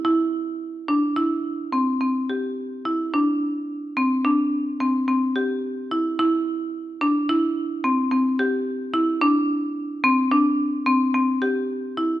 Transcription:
X:1
M:11/8
L:1/8
Q:1/4=108
K:C
V:1 name="Marimba"
E2 z D E2 C C G2 E | D2 z C D2 C C G2 E | E2 z D E2 C C G2 E | D2 z C D2 C C G2 E |]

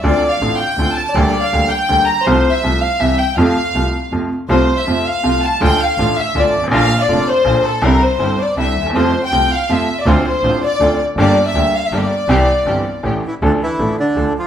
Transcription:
X:1
M:3/4
L:1/16
Q:1/4=162
K:F
V:1 name="Violin section"
d3 f3 g4 a2 | d3 f3 g4 b2 | c3 e3 f2 e2 g2 | f8 z4 |
c3 e3 f4 a2 | g2 f4 e2 d3 z | f3 d3 c4 A2 | B2 c4 d2 e3 z |
c3 g3 f2 e3 d | c2 c4 d4 z2 | d3 e3 f e d4- | d8 z4 |
[K:Dm] z12 |]
V:2 name="String section"
z12 | z12 | z12 | z12 |
[A,CF]2 z2 [A,CF]2 z2 [A,CF]2 z2 | [A,DF]2 z2 [A,DF]2 z2 [A,DF]2 z2 | [B,DF]2 z2 [B,DF]2 z2 [B,DF]2 z2 | [CDE]2 z2 [CDE]2 z2 [CDE]2 z2 |
[A,CF]2 z2 [A,CF]2 z2 [A,CF]2 z2 | [CDF]2 z2 [CDF]2 z2 [CDF]2 z2 | [B,DG]2 z2 [B,DG]2 z2 [B,DG]2 z2 | [CEG]2 z2 [CEG]2 z2 [A,^CG]2 z2 |
[K:Dm] z12 |]
V:3 name="Bandoneon"
z12 | z12 | z12 | z12 |
z12 | z12 | z12 | z12 |
z12 | z12 | z12 | z8 z2 [E,E]2 |
[K:Dm] [D,D]2 [E,E]4 [D,D]4 [F,F]2 |]
V:4 name="Upright piano" clef=bass
[D,,D,A,CF]2 z2 [A,,,A,,D,A,CF]2 z2 [D,,D,A,CF]2 z2 | [D,,D,G,B,G]2 z2 [D,,D,G,B,G]2 z2 [D,,D,G,B,G]2 z2 | [C,,C,F,A,F]2 z2 [C,,C,F,A,F]2 z2 [C,,C,E,G,E]2 z2 | [F,,C,F,A,F]2 z2 [C,,C,F,A,F]2 z2 [F,,C,F,A,F]2 z2 |
[C,,C,F,A,F]2 z2 [F,,C,F,A,F]2 z2 [C,,C,F,A,F]2 z2 | [D,,D,F,A,F]2 z2 [A,,,A,,D,F,A,F]2 z2 [D,,D,F,A,F]2 z/2 G,,,/2 _A,,,/2 =A,,,/2 | [B,,,B,,D,F,B,F]2 z2 [F,,,F,,D,F,B,F]2 z2 [B,,,B,,D,F,B,F]2 z2 | [C,,C,D,G,CE]2 z2 [G,,,G,,D,G,CE]2 z2 [C,,C,D,G,CE]2 z/2 D,,/2 _E,,/2 =E,,/2 |
[F,,C,F,A,F]2 z2 [C,,C,F,A,F]2 z2 [F,,C,F,A,F]2 z2 | [D,,D,A,CF]2 z2 [A,,,A,,D,A,CF]2 z2 [D,,D,A,CF]2 z2 | [G,,,G,,D,G,B,G]2 z2 [D,,D,G,B,G]2 z2 [G,,,G,,D,G,B,G]2 z2 | [C,,C,E,G,CG]2 z2 [G,,,G,,E,G,CG]2 z2 [A,,,A,,E,A,^CG]2 z2 |
[K:Dm] [D,,D,F,A,DA]2 z2 [A,,,A,,F,A,DA]2 z2 [D,,D,F,A,DA]2 z2 |]
V:5 name="Double bass" clef=bass
D,,2 z2 A,,,2 z2 D,,2 z2 | D,,2 z2 D,,2 z2 D,,2 z2 | C,,2 z2 C,,2 z2 C,,2 z2 | F,,2 z2 C,,2 z2 F,,2 z2 |
C,,2 z2 F,,2 z2 C,,2 z2 | D,,2 z2 A,,,2 z2 D,,2 _A,,,2 | B,,,2 z2 F,,,2 z2 B,,,2 z2 | C,,2 z2 G,,,2 z2 C,,2 _E,,2 |
F,,2 z2 C,,2 z2 F,,2 z2 | D,,2 z2 A,,,2 z2 D,,2 z2 | G,,,2 z2 D,,2 z2 G,,,2 z2 | C,,2 z2 G,,,2 z2 A,,,2 z2 |
[K:Dm] D,,2 z2 A,,,2 z2 D,,2 z2 |]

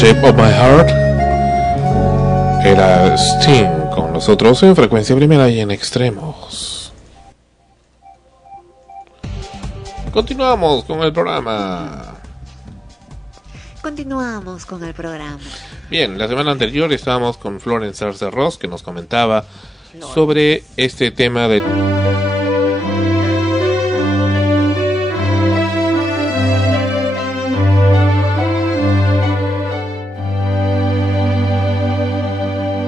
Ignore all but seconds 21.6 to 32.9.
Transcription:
X:1
M:3/4
L:1/8
Q:1/4=146
K:G
V:1 name="Violin section"
z2 B2 B2 | z2 d2 d2 | z2 d2 d2 | z2 e2 e2 |
z2 e2 e2 | z2 f2 f2 | z2 f2 f2 | g6- |
g6 |]
V:2 name="Violin section"
d4 B2 | c6- | c2 d4 | c2 e2 e2- |
e2 d2 c2 | B2 A2 c2- | c2 B2 A z | [Dd]6- |
[Dd]6 |]
V:3 name="Harp"
[G,,B,DGBd] B, G B d G | G,, C F c d F | G,, C F c d F | G,, C G c e G |
G,, C G c e G | G,, C A c f A | G,, C A c f A | [G,,G,DGBg]6- |
[G,,G,DGBg]6 |]
V:4 name="Viola section"
D6 | E4 F2 | D4 F2 | E4 D2 |
C6 | D4 E2 | D4 z2 | B,6- |
B,6 |]
V:5 name="Cello section" clef=bass
G,,2 z4 | G,,2 z4 | G,,2 z4 | G,,2 z4 |
G,,2 z4 | G,,2 z4 | G,,2 z4 | G,,6- |
G,,6 |]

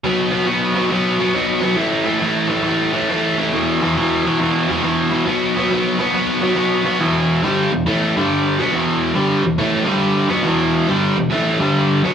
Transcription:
X:1
M:4/4
L:1/8
Q:"Swing" 1/4=138
K:Bphr
V:1 name="Overdriven electric guitar" clef=bass
[B,,F,B,] [B,,F,B,] [B,,F,B,] [B,,F,B,] [B,,F,B,] [B,,F,B,] [B,,F,B,] [B,,F,B,] | [A,,E,A,] [A,,E,A,] [A,,E,A,] [A,,E,A,] [A,,E,A,] [A,,E,A,] [A,,E,A,] [A,,E,A,] | [E,,B,,E,] [E,,B,,E,] [E,,B,,E,] [E,,B,,E,] [E,,B,,E,] [E,,B,,E,] [E,,B,,E,] [E,,B,,E,] | [B,,F,B,] [B,,F,B,] [B,,F,B,] [B,,F,B,] [B,,F,B,] [B,,F,B,] [B,,F,B,] [B,,F,B,] |
[K:Em] [E,,B,,E,]2 [G,,D,G,] [E,,B,,] [A,,E,A,] [G,,D,G,]2 [B,,F,B,] | [E,,B,,E,]2 [G,,D,G,] [E,,B,,] [A,,E,A,] [G,,D,G,]2 [B,,F,B,] | [E,,B,,E,]2 [G,,D,G,] [E,,B,,] [A,,E,A,] [G,,D,G,]2 [B,,F,B,] |]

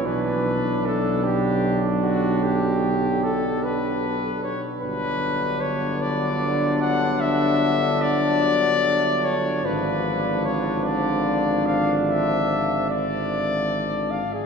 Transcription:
X:1
M:12/8
L:1/16
Q:3/8=50
K:Bm
V:1 name="Cornet"
B4 A2 G4 F2 G4 A2 B4 c z | [K:Glyd] B4 c2 d4 f2 e4 d6 c2 | B4 c2 d4 ^e2 =e4 d6 ^e ^G |]
V:2 name="Flugelhorn"
D16- D6 z2 | [K:Glyd] D24 | D16- D6 z2 |]
V:3 name="Euphonium" clef=bass
F,16- F,6 z2 | [K:Glyd] F,24 | ^E,16- E,6 z2 |]
V:4 name="Trombone" clef=bass
E,6 D,16 z2 | [K:Glyd] D,24 | D,16- D,6 z2 |]
V:5 name="Tuba" clef=bass
B,,,16- B,,,6 z2 | [K:Glyd] G,,,24 | ^G,,,16- G,,,6 z2 |]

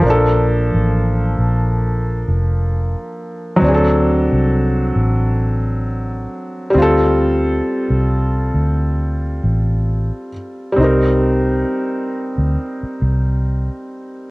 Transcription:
X:1
M:4/4
L:1/16
Q:"Swing 16ths" 1/4=67
K:Cdor
V:1 name="Felt piano"
[F,B,DA]16 | [^F,CD_A=A]12- [F,CD_A=A]2 [G,C=FA]2- | [G,CFA]12- [G,CFA]2 z2 | [G,CEB]16 |]
V:2 name="Fingered electric bass" clef=bass
B,,,3 A,,,3 B,,,4 F,,,3 z3 | D,,3 C,,3 A,,,6 z2 D,,2- | D,,2 z C,,3 D,,4 A,,,3 z3 | C,,4 z3 D,, z2 C,,3 z3 |]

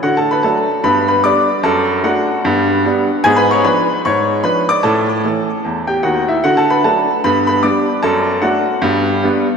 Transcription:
X:1
M:4/4
L:1/8
Q:"Swing" 1/4=150
K:D
V:1 name="Grand piano"
(3[Ff] [Aa] [Bb] [Aa]2 [Bb] [Bb] [dd']2 | [Aa]2 [Ff]4- [Ff] z | (3[^G^g] [Bb] [cc'] [Bb]2 [cc']2 [Bb] [dd'] | [Aa]4- [Aa] [Gg] [Ff] [Ee] |
(3[Ff] [Aa] [Bb] [Aa]2 [Bb] [Bb] [dd']2 | [Aa]2 [Ff]4- [Ff] z |]
V:2 name="Grand piano"
D,2 [F,A,D]2 [G,,B,]2 [G,B,D]2 | F,,2 [A,D]2 [G,,B,]2 [G,B,D]2 | [^G,,B,]2 [^E,D]2 G,,2 [E,D]2 | [A,,C]2 [E,A,C]2 E,,2 [_E,,_E,]2 |
D,2 [F,A,D]2 [G,,B,]2 [G,B,D]2 | F,,2 [A,D]2 [G,,B,]2 [G,B,D]2 |]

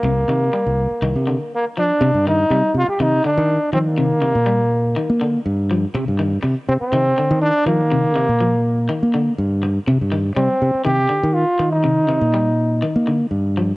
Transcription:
X:1
M:4/4
L:1/16
Q:"Swing 16ths" 1/4=122
K:Cm
V:1 name="Trombone"
B,12 B,2 D2- | D2 E4 F G E2 D4 C B,- | B,8- B,3 z4 z | z6 C C4- C D2 B,2- |
B,8- B,2 z6 | z4 C4 G4 F3 E- | E8- E3 z4 z |]
V:2 name="Clean electric guitar" clef=bass
C,2 E,2 G,2 z2 E,2 D,2 z2 F,2 | C,2 E,2 G,2 z2 E,2 D,2 z2 F,2 | C,2 E,2 G,2 z2 E,2 D,2 z2 F,2 | C,2 E,2 z4 E,2 D,2 z2 F,2 |
C,2 E,2 F,2 z2 E,2 D,2 z4 | C,2 E,2 G,2 z2 E,2 D,2 z2 E,2 | C,2 E,2 G,2 z2 E,2 D,2 z2 F,2 |]
V:3 name="Fingered electric bass" clef=bass
C,,2 C,2 z C,,2 z C,, C,2 z4 z | C, G,,3 C, z C, z C,2 z E,2 z E,2- | E,2 C, B,,6 B,3 G,,4 | C, G,,3 C, z C, z C,2 z E,2 z E,2- |
E,2 C, B,,6 B,3 G,,4 | C, G,,3 C, z C, z C,2 z E,2 z E,2- | E,2 C, B,,6 B,3 G,,4 |]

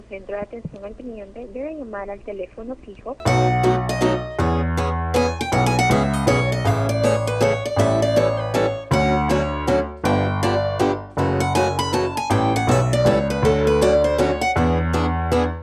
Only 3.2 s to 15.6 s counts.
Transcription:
X:1
M:3/4
L:1/16
Q:"Swing" 1/4=159
K:E
V:1 name="Steel-string acoustic guitar"
f6 d6 | z8 g2 =g2 | (3f2 g2 f2 e2 d2 c2 d2 | [K:A] e2 d2 c2 B2 c2 d2 |
e2 d2 c2 B2 c3 z | f4 c4 z4 | =g4 d4 z4 | z2 f2 g2 b2 a2 g2 |
=g2 f2 e2 d2 c2 B2 | A2 B2 d2 =c2 ^c2 f2 | z12 |]
V:2 name="Steel-string acoustic guitar"
[B,,F,A,DF]2 z2 [B,,F,A,DF] z3 [B,,F,A,DF] z3 | [E,B,CG]2 z2 [E,B,CG] z3 [E,B,CG] z3 | [E,B,CG]2 z2 [E,B,CG] z3 [E,B,CG] z3 | [K:A] [C,E,A,CG]2 z2 [C,E,A,CG] z3 [C,E,A,CG] z3 |
[E,=G,CEA]2 z2 [E,G,CEA] z3 [E,G,CEA] z3 | [D,F,A,CF]2 z2 [D,F,A,CF] z3 [D,F,A,CF] z3 | [D,=F,B,D=G]2 z2 [D,F,B,DG] z3 [D,F,B,DG] z3 | [C,E,A,CF]2 z2 [C,E,A,CF] z3 [C,E,A,CF] z3 |
[E,=G,CEA]2 z2 [E,G,CEA] z3 [E,G,CEA] z3 | [D,F,A,CF]2 z2 [D,F,A,CF] z3 [D,F,A,CF] z3 | [E,B,DG]2 z2 [E,B,DG] z3 [E,B,DG] z3 |]
V:3 name="Grand piano" clef=bass
B,,,12 | E,,12 | B,,,4 C,,4 B,,,4 | [K:A] A,,,12 |
A,,,12 | D,,12 | =G,,,12 | F,,,12 |
A,,,4 B,,,4 C,,4 | D,,12 | E,,12 |]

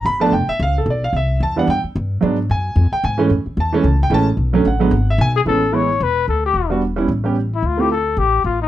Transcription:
X:1
M:4/4
L:1/8
Q:"Swing" 1/4=222
K:A
V:1 name="Trumpet"
z8 | z8 | z8 | z8 |
z6 z G | A2 c2 B2 A =G- | =G z6 E | =F =G A2 G2 F ^D |]
V:2 name="Grand piano"
b a =g e =f A d f | e2 a f =g z3 | z2 g3 =g ^g z | z2 a3 =g a z |
z2 f3 e g z | z8 | z8 | z8 |]
V:3 name="Grand piano"
z [=F,A,B,D] z6 | z3 [E,=G,B,D] z4 | [F,G,B,D] z6 [E,G,A,C] | z3 [E,G,A,C] z2 [E,G,A,C] z |
z [D,F,A,C] z [D,F,G,B,] z4 | [E,G,B,C] z [E,G,B,E] z4 z | z [=G,B,DF] z [G,B,CE] z [G,B,C=G] z2 | z [A,=CE=F] z6 |]
V:4 name="Upright bass" clef=bass
=G,,,2 =F,,, z C,,2 B,,,2 | =C,,2 E,,2 F,, z =G,,2 | G,,2 F,,2 ^E,, z G,,2 | F,, z E,,2 C,,2 A,,,2 |
B,,,2 A,,,2 G,,,2 B,,,2 | A,,,4 E,,,2 D,,2 | E,,,4 A,,,4 | D,,4 A,,,2 A,,,2 |]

